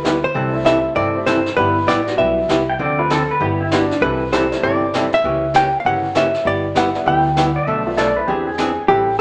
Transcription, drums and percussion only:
0.05 snare medium
0.05 hi-hat pedal soft
0.35 brush sweep medium
0.66 snare medium
0.66 hi-hat pedal medium
0.96 brush sweep soft
1.26 snare medium
1.26 hi-hat pedal soft
1.46 snare soft
1.58 brush sweep medium
1.88 snare medium
1.88 hi-hat pedal medium
2.07 snare soft
2.19 brush sweep soft
2.49 snare medium
2.49 hi-hat pedal medium
2.79 brush sweep soft
3.10 snare medium
3.10 hi-hat pedal soft
3.41 brush sweep soft
3.71 snare medium
3.71 hi-hat pedal medium
3.91 snare soft
4.02 brush sweep medium
4.33 snare medium
4.33 hi-hat pedal medium
4.52 snare soft
4.63 brush sweep soft
4.94 snare medium
4.94 hi-hat pedal medium
5.13 snare soft
5.24 brush sweep soft
5.54 snare medium
5.54 hi-hat pedal medium
5.85 brush sweep soft
6.15 snare medium
6.15 hi-hat pedal medium
6.34 snare soft
6.45 brush sweep medium
6.75 snare medium
6.75 hi-hat pedal medium
6.95 snare soft
7.06 brush sweep medium
7.37 snare medium
7.37 hi-hat pedal medium
7.67 brush sweep medium
7.97 snare medium
7.97 hi-hat pedal soft
8.28 brush sweep soft
8.58 snare medium
8.58 hi-hat pedal medium
8.88 brush sweep soft

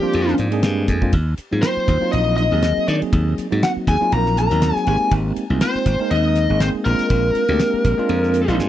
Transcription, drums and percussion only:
0.13 ride medium
0.28 snare soft
0.38 hi-hat pedal medium
0.38 ride medium
0.52 ride medium
0.63 snare loud
0.63 ride medium
0.88 kick medium
0.88 hi-hat pedal medium
0.88 ride medium
1.02 kick medium
1.12 kick medium
1.12 ride medium
1.37 hi-hat pedal medium
1.37 ride medium
1.62 snare loud
1.62 ride medium
1.88 kick medium
1.88 hi-hat pedal medium
1.88 ride medium
2.13 ride medium
2.38 hi-hat pedal medium
2.38 ride medium
2.62 snare medium
2.62 ride medium
2.88 hi-hat pedal medium
2.88 ride medium
3.02 ride medium
3.13 kick medium
3.13 ride medium
3.38 hi-hat pedal medium
3.38 ride soft
3.52 ride medium
3.63 snare loud
3.63 ride medium
3.87 kick medium
3.87 hi-hat pedal medium
3.87 ride medium
4.12 ride medium
4.26 snare soft
4.37 snare soft
4.37 hi-hat pedal medium
4.37 ride soft
4.51 snare soft
4.51 ride medium
4.62 snare medium
4.62 ride medium
4.76 snare soft
4.87 hi-hat pedal medium
4.87 ride medium
5.11 kick medium
5.11 ride medium
5.36 hi-hat pedal medium
5.36 ride medium
5.61 snare loud
5.61 ride medium
5.75 snare soft
5.86 kick medium
5.86 hi-hat pedal medium
5.86 ride medium
6.11 ride medium
6.35 snare soft
6.35 hi-hat pedal medium
6.35 ride medium
6.60 snare loud
6.60 ride medium
6.85 hi-hat pedal medium
6.85 ride medium
6.99 snare soft
6.99 ride medium
7.10 kick medium
7.10 ride medium
7.35 hi-hat pedal medium
7.35 ride medium
7.48 ride medium
7.59 snare loud
7.59 ride medium
7.84 kick medium
7.84 hi-hat pedal medium
7.84 ride medium
8.09 ride medium
8.23 snare soft
8.34 hi-hat pedal medium
8.34 ride medium
8.48 snare soft
8.48 ride medium
8.59 snare soft

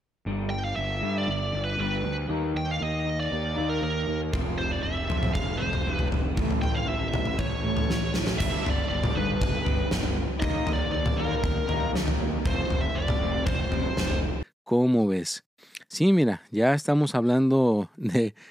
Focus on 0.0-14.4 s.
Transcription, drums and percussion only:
4.34 kick medium
4.34 floor tom medium
5.10 floor tom medium
5.23 floor tom medium
5.23 mid tom medium
5.35 kick medium
5.35 floor tom medium
5.73 floor tom medium
5.99 floor tom medium
6.12 floor tom medium
6.37 kick medium
6.37 floor tom medium
6.51 floor tom medium
6.63 floor tom medium
7.14 floor tom medium
7.14 mid tom medium
7.25 floor tom medium
7.39 kick medium
7.39 floor tom medium
7.77 floor tom medium
7.90 snare medium
8.14 snare medium
8.27 snare medium
8.40 kick loud
8.40 floor tom medium
8.40 crash medium
8.66 floor tom medium
9.04 floor tom medium
9.04 mid tom medium
9.41 kick loud
9.41 floor tom medium
9.66 floor tom medium
9.91 snare medium
10.03 floor tom medium
10.42 kick medium
10.42 floor tom medium
10.67 floor tom medium
11.06 floor tom medium
11.06 mid tom medium
11.44 kick medium
11.44 floor tom medium
11.69 floor tom medium
11.96 snare medium
12.08 floor tom medium
12.45 kick medium
12.45 floor tom medium
12.70 floor tom medium
13.08 floor tom medium
13.08 mid tom medium
13.46 kick loud
13.46 floor tom medium
13.72 floor tom medium
13.97 snare medium
14.10 floor tom medium

